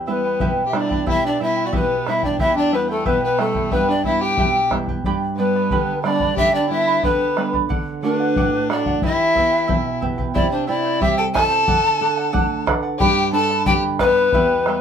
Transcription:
Already playing: E2
0.07 G3 B3 E4 B4 E5 G5
0.25 E4 B4 G5
0.40 B2 E4 G4 B4 E5 G5, bombo low
0.67 G4 E5
0.73 G3 B3 D4 E4 B4 E5 G5, bombo rim
0.77 D5
0.90 E4 B4 G5, bombo low
1.06 B2 E4 G4 B4 E5 G5, bombo low
1.26 D4 D5
1.40 G3 B3 E4 B4 E5 G5
1.44 E4
1.56 E4 B4 G5
1.66 F#4 D5
1.72 B2 B3 E4 G4 B4 E5 G5, bombo low
2.06 G3 B3 E4 B4 E5 G5, bombo rim
2.23 D4 E4 B4 D5 G5, bombo low
2.39 E2 E4 G4 B4 E5 G5, bombo low
2.56 D4 D5
2.72 G3 B3 E4 B4 E5 G5
2.88 A3 E4 A4 B4 G5
3.05 B2 B3 E4 G4 B4 E5 G5, bombo low
3.22 B3 B4
3.38 G3 A3 B3 E4 A4 B4 E5 G5, bombo rim
3.55 E4 B4 G5, bombo low
3.71 G2 B3 E4 G4 B4 E5 G5, bombo low
3.89 D4 D5
4.04 G3 B3 E4 B4 E5 G5, bombo low
4.21 E4 G4 B4 G5
4.37 B2 E4 G4 B4 E5 G5, bombo low
4.71 G3 B3 E4 B4 E5 G5, bombo rim, bombo low
4.88 E4 B4 G5, bombo low
5.04 G2 G4 B4 D5 G5 B5, bombo low
5.36 G3 B3 D4 B4 D5 G5 B5
5.55 B4 D5 B5
5.71 D3 G4 B4 D5 G5 B5, bombo low
6.04 G3 B3 D4 B4 D5 G5 B5, bombo rim
6.20 B4 D5 B5, bombo low
6.36 D3 G4 B4 D5 E5 G5 B5, bombo low
6.53 D4 D5
6.69 G3 B3 D4 E4 B4 D5 E5 G5 B5
6.87 B4 D5 B5
7.03 D3 B3 G4 B4 D5 G5 B5, bombo low
7.37 G3 B3 D4 B4 D5 G5 B5, bombo rim
7.53 B4 D5 B5, bombo low
7.69 D3 A4 D5 F#5, bombo low
8.03 A3 D4 F#4 A4 B4 D5 F#5
8.20 D5 F#5
8.36 A2 A4 D5 F#5, bombo low
8.70 A3 D4 F#4 A4 D5 F#5, bombo rim
8.86 D5 F#5, bombo low
9.02 E3 E4 G4 B4 E5 G5, bombo low
9.35 B3 E4 G4 B4 E5 G5, bombo low
9.52 E4 B4 G5
9.67 B2 E4 G4 B4 E5 G5, bombo low
10.01 B3 E4 G4 B4 E5 G5, bombo low
10.18 E4 B4 G5, bombo low
10.34 C3 E4 G4 C5 D5 E5 G5, bombo low
10.51 D4 C5
10.67 E4 C5 D5 E5 G5
10.85 E4 C5 G5
11.00 G3 E4 G4 C5 E5 G5, bombo low
11.17 A4 G5
11.33 E4 A4 C5 E5 G5 A5, bombo rim, bombo low
11.50 E4 C5 G5
11.67 D3 A4 D5 F#5, bombo low
12.00 A4 D5 F#5
12.17 D5 F#5
12.32 A3 A4 D5 F#5, bombo low
12.66 A4 B4 D5 F#5, bombo rim, bombo low
12.83 D5 F#5
12.98 G2 G4 B4 D5 G5 B5, bombo low
13.33 D4 A4 B4 D5 G5 A5 B5
13.50 B4 D5 B5
13.66 D3 G4 B4 D5 G5 B5, bombo low
13.99 B3 D4 B4 D5 G5 B5, bombo rim, bombo low
14.16 B4 D5 B5
14.32 E2 E4 G4 B4 E5 G5, bombo low
14.66 G3 E4 B4 E5 G5, bombo rim

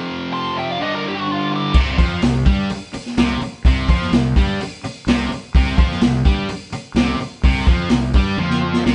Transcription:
Already playing: F2 C3 F3
0.33 A5 C6
0.57 E5 G5
0.70 D5 F5
0.79 G2 D3 G3 B4 D#5
0.92 F4 A#4
1.04 E4
1.08 G4
1.16 D4 F#4
1.28 D4 F4
1.51 E4
1.56 G4
1.74 C2 C3, kick, crash
1.98 F2 F3, kick, open hi-hat
2.22 C2 C3, snare, open hi-hat
2.46 G2 G3, kick, open hi-hat
2.70 muted fingered electric bass stroke, muted distorted electric guitar stroke, open hi-hat
2.94 muted distorted electric guitar stroke, muted fingered electric bass stroke, open hi-hat
3.06 snare
3.17 C2 C3, snare, open hi-hat
3.41 muted fingered electric bass stroke, muted distorted electric guitar stroke, open hi-hat
3.65 C2 C3, kick, open hi-hat
3.88 F2 F3, kick, open hi-hat
4.02 snare
4.11 C2 C3, snare, open hi-hat
4.36 G2 G3, kick, open hi-hat
4.60 muted fingered electric bass stroke, muted distorted electric guitar stroke, open hi-hat
4.84 muted fingered electric bass stroke, muted distorted electric guitar stroke, open hi-hat
5.07 C2 C3, snare, open hi-hat
5.32 muted distorted electric guitar stroke, muted fingered electric bass stroke, open hi-hat
5.55 C2 C3, kick, open hi-hat
5.78 F2 F3, kick, open hi-hat
5.91 snare
6.01 C2 C3, snare, open hi-hat
6.25 G2 G3, kick, open hi-hat
6.49 muted fingered electric bass stroke, muted distorted electric guitar stroke, open hi-hat
6.72 muted fingered electric bass stroke, muted distorted electric guitar stroke, open hi-hat
6.94 C2 C3, snare, open hi-hat
7.19 muted fingered electric bass stroke, muted distorted electric guitar stroke, open hi-hat
7.44 C2 C3, kick, open hi-hat
7.67 F2 F3, kick, open hi-hat
7.89 C2 C3, snare, open hi-hat
8.14 G2 G3, kick, open hi-hat
8.37 F2 F3, high tom
8.50 snare
8.74 snare
8.85 C2 C3, snare

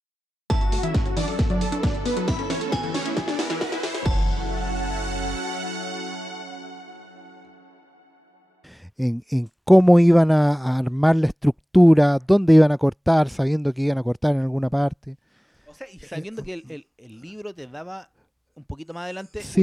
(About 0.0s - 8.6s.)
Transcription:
0.50 E3 F#3 C#4 E4 A4 E5 A5, kick, snare, closed hi-hat, riser
0.61 F#4, closed hi-hat
0.72 F#1 A3 F#4, open hi-hat
0.83 E3 E4 E5, closed hi-hat
0.94 F#4, kick, snare, closed hi-hat
1.06 C#4 F#4, closed hi-hat
1.17 F#1 E3 D4 D5, open hi-hat
1.28 A4, open hi-hat
1.39 B3 D4 A4 B4, kick, snare, closed hi-hat
1.50 F#3 D4 D5, closed hi-hat
1.61 F#1 A4, open hi-hat
1.72 D4 A4, closed hi-hat
1.83 F#3 D4 D5, kick, snare, closed hi-hat
1.94 A4, closed hi-hat
2.06 F#1 B3 B4, open hi-hat
2.17 F#3 A4, closed hi-hat
2.28 A3 B3 C#4 E4 E5 B5, kick, snare, closed hi-hat
2.39 C#4 A4, closed hi-hat
2.50 A1 E3 C#4 C#5, snare, open hi-hat
2.61 A4, closed hi-hat
2.72 B3 A4 G#5, kick, snare, closed hi-hat
2.83 E3 A4, closed hi-hat
2.94 A1 C#4 C#5, snare, open hi-hat
3.05 C#4 E4, closed hi-hat
3.17 E3 G#3 E4, kick, snare, closed hi-hat
3.28 D4 D5, snare, closed hi-hat
3.39 B3 E4, snare, open hi-hat
3.50 E3 E4, snare, closed hi-hat
3.61 F#4 F#5, kick, snare, closed hi-hat
3.72 E4, snare, closed hi-hat
3.83 E1 E3 E4, snare, open hi-hat
3.94 E4, snare, closed hi-hat
4.06 F#1 E3 F#3 C#4 E4 A4 F#5 A5, kick, crash

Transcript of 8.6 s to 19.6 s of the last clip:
en- cómo iban a, armar la estructura, dónde iban a cortar, sabiendo que iban a cortar en alguna parte. O sea, y sabiendo que el- el libro te daba un poquito más adelante Sí.